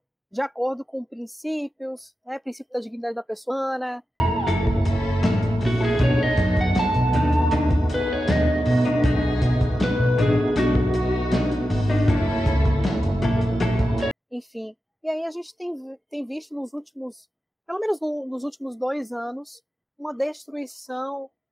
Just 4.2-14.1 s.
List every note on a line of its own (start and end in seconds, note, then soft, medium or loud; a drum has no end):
4.20 5.97 A3 medium
4.20 5.95 A#3 medium
4.20 5.96 C#4 medium
4.20 5.96 E4 medium
4.20 4.48 A#5 medium
4.28 muted clean electric guitar stroke soft
4.47 4.82 F#1 medium
4.47 4.67 F#3 medium
4.47 4.67 A#3 medium
4.47 4.66 E4 medium
4.47 4.66 A4 medium
4.47 closed hi-hat medium
4.67 muted clean electric guitar stroke soft
4.67 kick medium
4.85 5.20 F#1 medium
4.85 5.43 C#4 medium
4.85 5.43 E4 medium
4.85 5.44 A4 medium
4.85 muted clean electric guitar stroke soft
4.85 closed hi-hat medium
5.23 5.58 A1 medium
5.23 5.43 F#3 medium
5.23 5.43 A#3 medium
5.23 5.42 E4 medium
5.23 5.42 A4 medium
5.23 snare loud
5.23 closed hi-hat medium
5.43 muted clean electric guitar stroke soft
5.43 closed hi-hat soft
5.61 5.96 A#1 medium
5.61 muted clean electric guitar stroke soft
5.61 open hi-hat medium
5.66 5.85 F#4 medium
5.81 6.00 A#3 soft
5.81 6.01 E4 soft
5.81 6.01 G#4 medium
5.81 6.00 A4 soft
5.99 6.17 B1 medium
5.99 6.19 B2 medium
5.99 12.04 A3 medium
5.99 6.19 A3 medium
5.99 12.04 B3 medium
5.99 6.19 D4 medium
5.99 6.76 D#4 medium
5.99 12.05 D#4 medium
5.99 6.18 D#4 medium
5.99 12.05 F#4 medium
5.99 6.76 A4 medium
5.99 kick loud
5.99 closed hi-hat medium
6.03 6.23 C#5 medium
6.19 6.58 D#5 medium
6.19 muted clean electric guitar stroke soft
6.37 6.71 F#2 loud
6.37 muted clean electric guitar stroke soft
6.37 kick medium
6.37 snare soft
6.37 closed hi-hat medium
6.57 kick medium
6.57 closed hi-hat soft
6.61 6.77 F#5 medium
6.75 muted clean electric guitar stroke soft
6.75 snare loud
6.75 closed hi-hat medium
6.79 7.52 A5 loud
6.94 7.12 B1 medium
6.94 closed hi-hat soft
7.13 7.48 D#2 loud
7.13 7.33 B2 medium
7.13 7.33 A3 medium
7.13 7.33 D4 medium
7.13 7.32 D#4 medium
7.13 closed hi-hat medium
7.33 muted clean electric guitar stroke soft
7.33 closed hi-hat soft
7.51 7.86 D#2 loud
7.51 7.71 B2 medium
7.51 7.71 A3 medium
7.51 7.70 D4 medium
7.51 7.70 D#4 medium
7.51 closed hi-hat medium
7.70 muted clean electric guitar stroke soft
7.70 kick medium
7.70 closed hi-hat soft
7.89 8.48 D#4 medium
7.89 8.48 G#4 medium
7.89 muted clean electric guitar stroke soft
7.89 closed hi-hat medium
7.94 8.13 B4 medium
8.13 8.32 C#5 medium
8.28 8.45 D#2 medium
8.28 8.47 B2 soft
8.28 8.48 A3 medium
8.28 8.47 D4 medium
8.28 8.47 D#4 medium
8.28 9.78 D#5 medium
8.28 snare loud
8.28 closed hi-hat medium
8.48 muted clean electric guitar stroke soft
8.66 8.83 B2 loud
8.66 muted clean electric guitar stroke soft
8.66 open hi-hat medium
8.85 9.03 A3 soft
8.85 9.04 D4 soft
8.85 9.04 D#4 soft
8.85 closed hi-hat soft
9.04 9.38 B1 medium
9.04 9.23 B2 medium
9.04 9.24 A3 medium
9.04 9.23 D4 medium
9.04 9.80 D#4 medium
9.04 9.22 D#4 medium
9.04 9.80 G#4 medium
9.04 kick loud
9.04 closed hi-hat medium
9.23 muted clean electric guitar stroke medium
9.42 9.76 B2 medium
9.42 muted clean electric guitar stroke soft
9.42 kick medium
9.42 closed hi-hat medium
9.61 kick medium
9.61 closed hi-hat soft
9.80 10.19 B4 medium
9.80 muted clean electric guitar stroke soft
9.80 snare loud
9.80 closed hi-hat medium
9.99 10.16 B2 medium
10.18 10.35 A1 medium
10.18 10.37 B2 medium
10.18 10.38 A3 medium
10.18 10.38 D4 medium
10.18 10.37 D#4 medium
10.18 closed hi-hat medium
10.22 10.57 G#4 medium
10.38 muted clean electric guitar stroke soft
10.56 11.57 B1 medium
10.56 10.76 B2 medium
10.56 10.76 A3 medium
10.56 10.76 D4 medium
10.56 10.75 D#4 medium
10.56 11.32 F#4 loud
10.56 closed hi-hat medium
10.75 muted clean electric guitar stroke soft
10.75 kick medium
10.94 11.52 D#4 medium
10.94 11.52 F#4 medium
10.94 muted clean electric guitar stroke soft
10.94 closed hi-hat medium
11.32 11.52 B2 medium
11.32 11.51 A3 medium
11.32 11.51 D4 medium
11.32 11.50 D#4 medium
11.32 snare loud
11.32 closed hi-hat medium
11.51 muted clean electric guitar stroke soft
11.51 closed hi-hat soft
11.70 12.04 G#1 loud
11.70 muted clean electric guitar stroke soft
11.70 open hi-hat medium
11.90 12.08 A3 soft
11.90 12.08 D4 medium
11.90 12.08 D#4 medium
12.07 12.25 F#1 loud
12.07 12.28 F#3 medium
12.07 14.11 A3 medium
12.07 14.11 A#3 medium
12.07 12.27 A#3 medium
12.07 14.11 C#4 medium
12.07 12.85 C#4 medium
12.07 12.85 E4 medium
12.07 14.11 E4 medium
12.07 12.27 E4 loud
12.07 12.85 A4 loud
12.07 12.26 A4 medium
12.07 kick loud
12.07 closed hi-hat medium
12.27 muted clean electric guitar stroke medium
12.46 12.80 C#2 medium
12.46 muted clean electric guitar stroke soft
12.46 kick medium
12.46 closed hi-hat medium
12.65 kick medium
12.65 closed hi-hat soft
12.84 muted clean electric guitar stroke soft
12.84 snare loud
12.84 closed hi-hat medium
13.03 13.20 F#1 medium
13.03 closed hi-hat soft
13.22 13.56 A#1 medium
13.22 13.42 F#3 medium
13.22 13.42 A#3 medium
13.22 13.42 E4 medium
13.22 13.41 A4 medium
13.22 closed hi-hat medium
13.41 muted clean electric guitar stroke soft
13.41 closed hi-hat soft
13.60 13.94 A#1 loud
13.60 13.80 F#3 medium
13.60 13.80 A#3 medium
13.60 13.79 E4 loud
13.60 13.78 A4 loud
13.60 closed hi-hat medium
13.79 muted clean electric guitar stroke soft
13.79 kick medium
13.79 closed hi-hat soft
13.98 14.11 C#4 medium
13.98 14.11 E4 medium
13.98 14.11 F#4 medium
13.98 muted clean electric guitar stroke soft
13.98 closed hi-hat medium
14.02 14.11 C#5 medium